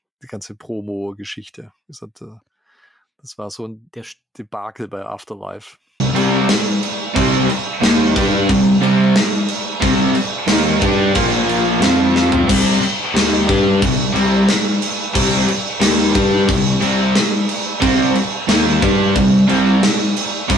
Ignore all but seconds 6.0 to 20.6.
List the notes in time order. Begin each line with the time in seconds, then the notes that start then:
Already playing: C2
6.13 C2 C3 G3 C4, crash
6.49 snare, crash
6.83 crash
7.15 C2 C3 G3 C4, kick, crash
7.48 muted picked electric bass stroke, muted overdriven electric guitar stroke, muted distorted electric guitar stroke, crash
7.81 D#2 D#3 A#3 D#4, snare, crash
8.14 G2 G3 D4 G4, kick, crash
8.49 C2 C3 G3, kick, crash
8.81 C2 C3 G3 C4, crash
9.16 snare, crash
9.48 crash
9.82 C2 C3 G3 C4, kick, crash
10.14 muted picked electric bass stroke, muted distorted electric guitar stroke, muted overdriven electric guitar stroke, crash
10.47 D#2 D#3 A#3 D#4, snare, crash
10.81 G2 G3 D4 G4, kick, crash
11.15 A#1 A#2 F3 A#3, kick, crash
11.49 crash
11.80 F2 F3 C4 F4, snare, crash
12.16 snare
12.32 floor tom
12.47 C2 C3 G3 C4, kick, crash
12.81 muted distorted electric guitar stroke, muted picked electric bass stroke, muted overdriven electric guitar stroke, crash
13.14 D#2 D#3 A#3 D#4, snare, crash
13.49 G2 G3 D4 G4, kick, crash
13.81 C2 C3 G3, kick, crash
14.14 C2 C3 G3 C4, crash
14.48 snare, crash
14.82 crash
15.14 C2 C3 G3 C4, kick, crash
15.47 muted distorted electric guitar stroke, muted picked electric bass stroke, muted overdriven electric guitar stroke, crash
15.80 D#2 D#3 A#3 D#4, snare, crash
16.14 G2 G3 D4 G4, kick, crash
16.48 C2 C3 G3, kick, crash
16.81 C2 C3 G3 C4, crash
17.15 snare, crash
17.49 crash
17.82 C2 C3 G3 C4, kick, crash
18.15 muted picked electric bass stroke, muted distorted electric guitar stroke, muted overdriven electric guitar stroke, crash
18.48 D#2 D#3 A#3 D#4, snare, crash
18.82 G2 G3 D4 G4, kick, crash
19.15 C2 C3 G3, kick, crash
19.48 C2 C3 G3 C4, crash
19.83 snare, crash
20.17 crash
20.49 C2 C3 G3 C4, kick, crash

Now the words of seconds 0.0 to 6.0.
die ganze Promo-Geschichte. Das, äh, war so ein Der Debakel bei Afterlife.